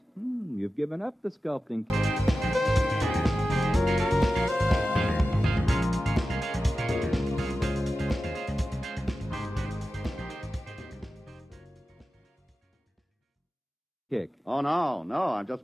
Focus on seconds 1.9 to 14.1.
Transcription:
Already playing: G#1 D#3 G#3 C4 D#4 G#4 C5 G5
1.93 D#4 G4 C5, closed hi-hat
2.03 D#4 G4 C5, closed hi-hat, muted conga
2.16 G1, muted clean electric guitar stroke, closed hi-hat
2.28 muted clean electric guitar stroke, kick, snare, high conga
2.42 A#1 D#4 G4 C5, closed hi-hat
2.53 C5, closed hi-hat
2.65 G#1, muted clean electric guitar stroke, snare, closed hi-hat
2.76 muted clean electric guitar stroke, muted slap bass stroke, kick, closed hi-hat, muted conga
2.90 G#2, muted clean electric guitar stroke, closed hi-hat
3.00 D#4 G4 G#4 C5, closed hi-hat, low conga
3.14 D#2, muted clean electric guitar stroke, closed hi-hat
3.25 G#1, muted clean electric guitar stroke, kick, snare, high conga
3.39 muted clean electric guitar stroke, closed hi-hat
3.50 F1 D#4 G4 C5, open hi-hat, high conga
3.62 D#4 G4 C5, closed hi-hat
3.73 F#1 C#3 F#3 A#3 C#4 F4 F#4 A#4 C#5 F5, muted clean electric guitar stroke, kick, closed hi-hat, muted conga
3.87 A#4 C#5 F5, closed hi-hat
3.98 A#4 C#5 F5, closed hi-hat
4.11 F#1, closed hi-hat
4.22 muted clean electric guitar stroke, kick, snare, high conga
4.36 A#1 A#4 C#5 F5, closed hi-hat
4.47 C5, muted clean electric guitar stroke, closed hi-hat
4.60 G#1, muted clean electric guitar stroke, closed hi-hat
4.70 G#2 D#3 G#3 C4 D#4 F4 A#4, muted clean electric guitar stroke, kick, snare, muted conga
4.79 C5
4.84 muted clean electric guitar stroke
4.95 G#2 G#4 C5 F5, high tom, low conga
5.08 D#2, muted clean electric guitar stroke
5.20 kick, mid tom, high conga
5.32 G1, muted clean electric guitar stroke, mid tom
5.44 G#1 G#4 C5 F5, floor tom, high conga
5.57 A1, muted clean electric guitar stroke, floor tom
5.67 A#1 C#3 G#3 A#3 C#4 F4 G#4 A#4 C#5 F5, kick, closed hi-hat, muted conga
5.82 muted clean electric guitar stroke, closed hi-hat
5.93 muted clean electric guitar stroke, closed hi-hat
6.06 G#1 G#4 C#5 F5, closed hi-hat
6.16 muted clean electric guitar stroke, kick, snare, high conga
6.30 C2 G#4 C#5 F5, closed hi-hat
6.41 G#4 C#5 F5, closed hi-hat
6.54 A#1, muted clean electric guitar stroke, closed hi-hat
6.65 muted slap bass stroke, muted clean electric guitar stroke, kick, closed hi-hat, muted conga
6.78 A#2 G#4 C#5 F5, closed hi-hat
6.88 G#3 C#4 F4 G#4 A#4 C#5 F5, closed hi-hat, low conga
7.02 D#2, muted clean electric guitar stroke, closed hi-hat
7.13 C#2, muted clean electric guitar stroke, kick, snare, high conga
7.26 muted clean electric guitar stroke, closed hi-hat
7.37 C2 G#4 C#5 F5, open hi-hat, high conga
7.50 muted clean electric guitar stroke, closed hi-hat
7.60 C#2 C#3 G#3 C#4 F4 G#4 C5 F5, kick, closed hi-hat, muted conga
7.75 muted clean electric guitar stroke, closed hi-hat
7.86 muted clean electric guitar stroke, closed hi-hat, muted conga
7.99 C#2 G#4 C5 F5, closed hi-hat
8.10 muted clean electric guitar stroke, kick, snare, high conga
8.24 D#2 G#4 C5 F5, closed hi-hat
8.35 G#4 C5 F5, closed hi-hat
8.47 C#2, muted clean electric guitar stroke, closed hi-hat
8.58 muted clean electric guitar stroke, kick, closed hi-hat, muted conga
8.72 C2, muted clean electric guitar stroke, closed hi-hat
8.83 G#4 C5 F5, closed hi-hat
8.97 C2, muted clean electric guitar stroke, closed hi-hat
9.07 kick, snare, high conga
9.20 G#1, muted clean electric guitar stroke, closed hi-hat
9.30 G#1 D#3 G#3 D#4 G4 C5, open hi-hat, high conga
9.45 G1, muted clean electric guitar stroke, closed hi-hat
9.56 G#1 D#4 G4 C5, kick, closed hi-hat, muted conga
9.70 muted clean electric guitar stroke, closed hi-hat
9.81 muted clean electric guitar stroke, closed hi-hat
9.94 G1 D#4 G4 C5, closed hi-hat
10.04 muted clean electric guitar stroke, kick, snare, high conga
10.18 A#1 D#4 G4 C5, closed hi-hat
10.29 D#4 G4 C5, closed hi-hat
10.43 G#1, muted clean electric guitar stroke, closed hi-hat
10.53 muted clean electric guitar stroke, muted slap bass stroke, kick, closed hi-hat, muted conga
10.66 G#2 D#4 G4 C5, closed hi-hat
10.78 D#4 G4 C5, closed hi-hat, low conga
10.91 C2, muted clean electric guitar stroke, closed hi-hat
11.02 G#1 G4 D#5, muted clean electric guitar stroke, kick, snare, high conga
11.15 muted clean electric guitar stroke, closed hi-hat
11.27 F1 D#4 G4 C5, open hi-hat, high conga
11.40 muted clean electric guitar stroke, closed hi-hat
11.49 F#1 C#3 F#3 A#3 F4 F#4 A#4 C5 C#5 F5, kick, closed hi-hat, muted conga
11.58 C#5
11.65 muted clean electric guitar stroke, closed hi-hat
11.76 muted clean electric guitar stroke, closed hi-hat, muted conga
11.88 F#1 F4 A#4 C#5, closed hi-hat
11.99 muted clean electric guitar stroke, kick, snare, high conga
12.13 G#1 F4 A#4 C#5, closed hi-hat
12.24 F4 A#4 C#5, closed hi-hat
12.37 F#1, muted clean electric guitar stroke, closed hi-hat
12.48 muted clean electric guitar stroke, kick, closed hi-hat, muted conga
12.61 F#2 F4 A#4 C#5, closed hi-hat
12.73 F4 A#4 C#5, closed hi-hat, low conga
12.86 F#2, muted clean electric guitar stroke, closed hi-hat
12.97 F#2, kick, snare, high conga
13.10 G#2, muted clean electric guitar stroke, closed hi-hat
13.21 F4 A#4 C#5, open hi-hat, high conga
13.34 F1, muted clean electric guitar stroke, closed hi-hat

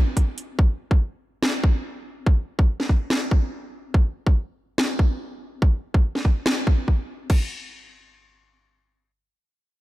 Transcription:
0.17 kick, closed hi-hat
0.38 closed hi-hat
0.59 kick
0.91 kick
1.43 snare
1.64 kick
2.26 kick
2.59 kick
2.80 snare
2.89 kick
3.10 snare
3.31 kick
3.94 kick
4.27 kick
4.78 snare
4.99 kick
5.62 kick
5.94 kick
6.15 snare
6.25 kick
6.46 snare
6.67 kick
6.88 kick
7.30 kick, crash

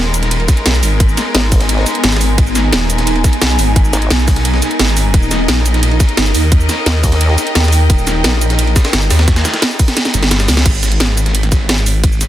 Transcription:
Already playing: D#1 G#3 B3 D#4 A#4
0.13 G#5, closed hi-hat, ride, shaker
0.23 snare, closed hi-hat
0.31 closed hi-hat, ride
0.40 ride
0.48 kick, snare, closed hi-hat, ride, shaker
0.57 closed hi-hat
0.66 B1, snare, closed hi-hat, ride
0.74 shaker
0.83 G#1, open hi-hat, ride, shaker
1.00 kick, closed hi-hat, ride
1.09 shaker
1.17 snare, closed hi-hat, ride, shaker
1.35 G#1, snare, closed hi-hat, ride
1.52 kick, closed hi-hat, open hi-hat, shaker
1.60 snare, closed hi-hat
1.69 closed hi-hat, ride
1.78 snare
1.86 snare, closed hi-hat, ride, shaker
1.95 closed hi-hat
2.04 G#1, snare, closed hi-hat, ride
2.12 snare, ride, shaker
2.16 snare, ride
2.21 open hi-hat, ride, shaker
2.38 G#1, kick, closed hi-hat, ride
2.47 shaker
2.55 snare, closed hi-hat, ride, shaker
2.73 D#1, snare, closed hi-hat, ride
2.90 closed hi-hat, ride, shaker
2.98 snare, closed hi-hat
3.07 closed hi-hat, ride
3.16 ride
3.24 kick, snare, closed hi-hat, ride, shaker
3.33 closed hi-hat
3.42 B1, snare, closed hi-hat, ride
3.50 shaker
3.59 G#1, open hi-hat, ride, shaker
3.76 kick, closed hi-hat, ride
3.85 shaker
3.93 G#1, snare, closed hi-hat, ride, shaker
4.02 closed hi-hat
4.10 B1, snare, closed hi-hat, ride
4.19 shaker
4.28 kick, snare, closed hi-hat, open hi-hat, shaker
4.36 snare, closed hi-hat
4.45 closed hi-hat, ride
4.54 snare
4.62 snare, closed hi-hat, ride, shaker
4.71 closed hi-hat
4.79 G#1, snare, closed hi-hat, ride
4.88 shaker
4.97 open hi-hat, ride, shaker
5.14 D#1 A#4 D#5, kick, closed hi-hat, ride
5.23 shaker
5.31 snare, closed hi-hat, ride, shaker
5.48 A#1, snare, closed hi-hat, ride
5.66 closed hi-hat, ride, shaker
5.72 G5, snare, closed hi-hat
5.83 closed hi-hat, ride
5.91 ride
6.00 kick, snare, closed hi-hat, ride, shaker
6.09 closed hi-hat
6.17 G1, snare, closed hi-hat, ride
6.26 shaker
6.35 D#2, open hi-hat, ride, shaker
6.52 kick, closed hi-hat, ride
6.60 shaker
6.69 snare, closed hi-hat, ride, shaker
6.86 D#2, snare, closed hi-hat, ride
7.04 kick, closed hi-hat, open hi-hat, shaker
7.12 snare, closed hi-hat
7.21 closed hi-hat, ride
7.29 snare
7.38 snare, closed hi-hat, ride, shaker
7.47 closed hi-hat
7.55 D#2, snare, closed hi-hat, ride
7.64 snare, ride, shaker
7.68 snare, ride
7.73 open hi-hat, ride, shaker
7.90 D#1, kick, closed hi-hat, ride
7.98 shaker
8.07 snare, closed hi-hat, ride, shaker
8.24 A#1, snare, closed hi-hat, ride
8.41 closed hi-hat, ride, shaker
8.50 snare, closed hi-hat
8.59 closed hi-hat, ride
8.67 ride
8.76 kick, snare, closed hi-hat, ride, shaker
8.85 snare, closed hi-hat, ride
8.93 G1, snare, closed hi-hat, ride
9.02 shaker
9.10 D#2, snare, open hi-hat, ride, shaker
9.19 snare, ride
9.28 kick, snare, closed hi-hat, ride
9.36 snare, ride, shaker
9.45 snare, closed hi-hat, ride, shaker
9.54 snare, closed hi-hat, ride
9.62 snare, closed hi-hat, ride
9.71 shaker
9.79 kick, closed hi-hat, open hi-hat, shaker
9.88 snare, closed hi-hat
9.97 snare, closed hi-hat, ride
10.05 snare, closed hi-hat, shaker
10.14 G1, snare, closed hi-hat, ride, shaker
10.23 snare, closed hi-hat
10.31 snare, closed hi-hat, ride
10.40 snare, ride, shaker
10.48 C#2, snare, open hi-hat, shaker
10.57 snare, ride
10.66 G#1, kick, closed hi-hat, ride, crash
10.74 shaker
10.83 snare, closed hi-hat, ride, shaker
10.92 closed hi-hat
11.00 snare, closed hi-hat, ride
11.17 closed hi-hat, ride, shaker
11.26 snare, closed hi-hat
11.35 closed hi-hat, ride
11.43 snare, closed hi-hat, ride
11.52 kick, snare, closed hi-hat, ride, shaker
11.69 snare, closed hi-hat, ride
11.78 shaker
11.86 open hi-hat, ride, shaker
12.04 G#1, kick, closed hi-hat, ride
12.12 shaker
12.21 snare, closed hi-hat, ride, shaker

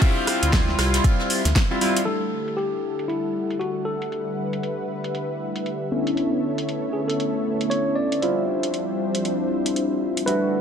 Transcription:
0.01 G3 C4 E4 F4, kick, closed hi-hat, open hi-hat
0.27 cross-stick, open hi-hat, ride
0.43 D2, closed hi-hat
0.53 kick, snare, closed hi-hat, ride
0.69 snare
0.78 C2, cross-stick, snare, open hi-hat, ride
0.94 snare, closed hi-hat, ride
1.04 kick, closed hi-hat, ride
1.19 snare
1.30 open hi-hat, ride
1.45 D2, snare, closed hi-hat, ride
1.56 kick, snare, closed hi-hat, ride
1.71 G3 C4 E4 F4, snare
1.81 G3 C4 E4 F4, open hi-hat, ride
1.97 closed hi-hat
2.05 D3 G3 A3 D4 E4 G4 A4 E5 F#5, closed hi-hat
2.48 closed hi-hat
2.57 G4, closed hi-hat
2.99 closed hi-hat
3.08 E4, closed hi-hat
3.51 closed hi-hat
3.60 F#4, closed hi-hat
3.85 A4
4.02 closed hi-hat
4.12 B4, closed hi-hat
4.53 closed hi-hat
4.63 closed hi-hat
5.04 closed hi-hat
5.15 closed hi-hat
5.56 closed hi-hat
5.66 closed hi-hat
5.91 A3 B3 C#4 D4 E4 A4 C#5
6.07 closed hi-hat
6.17 closed hi-hat
6.58 closed hi-hat
6.69 closed hi-hat
6.93 G#4
7.08 A4, closed hi-hat
7.20 closed hi-hat
7.61 closed hi-hat
7.70 C#5, closed hi-hat
7.96 D5
8.12 closed hi-hat
8.22 F3 G3 C4 D4 E4 F4 C5, closed hi-hat
8.63 closed hi-hat
8.74 closed hi-hat
9.15 closed hi-hat
9.25 closed hi-hat
9.66 closed hi-hat
9.76 closed hi-hat
10.17 closed hi-hat
10.26 D3 G3 A3 D4 E4 F#4 A4 B4, closed hi-hat

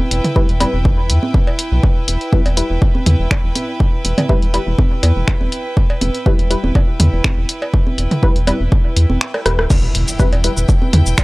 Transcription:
Already playing: E4 B4 G5
0.11 E1, closed hi-hat
0.24 closed hi-hat, mid tom
0.36 G3 E4 B4, kick
0.49 E1, closed hi-hat
0.60 G3 E4 B4, closed hi-hat, cowbell, high conga
0.74 E1
0.85 kick
1.10 E2, closed hi-hat
1.23 high conga
1.34 kick
1.47 cowbell
1.59 closed hi-hat
1.72 B1
1.83 kick
2.08 E1, closed hi-hat
2.21 closed hi-hat
2.33 G3 E4 B4, kick, high conga
2.46 E1, closed hi-hat, cowbell
2.57 G3 E4 B4, closed hi-hat
2.70 E1
2.82 kick
2.95 high conga
3.06 E2, closed hi-hat, mid tom
3.19 E1
3.31 finger snap, kick, cowbell
3.44 E1
3.55 closed hi-hat, high conga
3.80 kick
4.05 E1, closed hi-hat
4.18 closed hi-hat, mid tom, cowbell, high conga
4.29 G3 E4 B4, kick
4.42 E1, closed hi-hat
4.54 G3 E4 B4, closed hi-hat
4.67 E1
4.78 kick, high conga
5.03 E2, closed hi-hat, cowbell
5.16 E1
5.28 finger snap, kick
5.41 E1, high conga
5.52 closed hi-hat
5.77 kick
5.90 cowbell
6.01 E1, closed hi-hat, high conga
6.14 closed hi-hat
6.26 G3 E4 B4, kick
6.39 E1, closed hi-hat
6.50 G3 E4 B4, closed hi-hat
6.64 E1, high conga
6.75 kick, cowbell
7.00 E2, closed hi-hat, mid tom
7.13 E1
7.24 finger snap, kick, high conga
7.38 E1
7.49 closed hi-hat
7.62 cowbell
7.74 kick
7.87 high conga
7.98 E1, closed hi-hat
8.11 closed hi-hat, mid tom
8.23 G3 E4 B4, kick
8.36 E1, closed hi-hat
8.47 G3 E4 B4, closed hi-hat, cowbell, high conga
8.60 E1
8.72 kick
8.96 E2, closed hi-hat
9.10 E1, high conga
9.21 finger snap
9.34 cross-stick, cowbell
9.46 E1 G3 E4 B4, cross-stick, closed hi-hat
9.59 D1, cross-stick
9.70 E4, kick, crash, impact, shaker
9.95 E1, closed hi-hat
10.04 G5
10.08 B4, closed hi-hat, shaker
10.19 G3 E4 B4, kick, high conga, shaker
10.33 E1, closed hi-hat, cowbell
10.44 G3 E4 B4, closed hi-hat
10.57 E1, shaker
10.69 kick, shaker
10.82 high conga
10.93 E2, closed hi-hat, mid tom
11.06 E1, shaker
11.18 finger snap, kick, cowbell, shaker

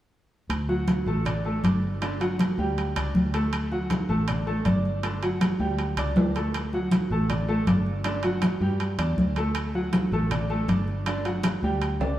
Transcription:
0.49 D2, high conga, high timbale
0.69 F#3 F#4 F#5, high conga
0.88 high conga, high timbale
1.06 A1 A3 A4 A5, high conga
1.25 D4 D5 D6, high conga, low conga, high timbale
1.44 A3 A4 A5, high conga
1.63 G1 D4 D5 D6, high conga, high timbale
1.83 high conga
2.01 D3 D4 D5, high conga, high timbale
2.20 F#3 F#4 F#5, high conga, high timbale
2.39 high conga, high timbale
2.58 D2 G3 G4 G5, high conga
2.77 high conga, high timbale
2.96 C#2 D4 D5 D6, high conga, high timbale
3.14 D2, high conga
3.34 A3 A4 A5, high conga, high timbale
3.53 high conga, high timbale
3.72 F#3 F#4 F#5, high conga
3.90 high conga, high timbale
4.09 A1 A3 A4 A5, high conga
4.28 D4 D5 D6, high conga, low conga, high timbale
4.47 A3 A4 A5, high conga
4.65 G1 D4 D5 D6, high conga, high timbale
4.85 high conga
5.03 D3 D4 D5, high conga, high timbale
5.23 F#3 F#4 F#5, high conga, high timbale
5.41 high conga, high timbale
5.59 D2 G3 G4 G5, high conga
5.79 high conga, high timbale
5.97 C#2 D4 D5 D6, high conga, high timbale
6.16 D2, high conga, low timbale
6.35 A3 A4 A5, high conga, high timbale
6.54 high conga, high timbale
6.73 F#3 F#4 F#5, high conga
6.92 high conga, high timbale
7.10 A1 A3 A4 A5, high conga
7.30 D4 D5 D6, high conga, low conga, high timbale
7.48 A3 A4 A5, high conga
7.67 G1 D4 D5 D6, high conga, high timbale
7.86 high conga
8.04 D3 D4 D5, high conga, high timbale
8.23 F#3 F#4 F#5, high conga, high timbale
8.42 high conga, high timbale
8.60 G2 G3 G4 G5, high conga
8.80 high conga, high timbale
8.98 E2 D4 D5 D6, high conga, high timbale
9.17 D2, high conga
9.36 A3 A4 A5, high conga, high timbale
9.55 high conga, high timbale
9.74 F#3 F#4 F#5, high conga
9.93 high conga, high timbale
10.12 A1 A3 A4 A5, high conga
10.31 D4 D5 D6, high conga, low conga, high timbale
10.50 A3 A4 A5, high conga
10.68 G1 D4 D5 D6, high conga, high timbale
10.88 high conga
11.06 D3 D4 D5, high conga, high timbale
11.25 F#3 F#4 F#5, high conga, high timbale
11.43 high conga, high timbale
11.62 D2 G3 G4 G5, high conga
11.82 high conga, high timbale
12.00 C#2 D4 D5 D6, high conga, high timbale

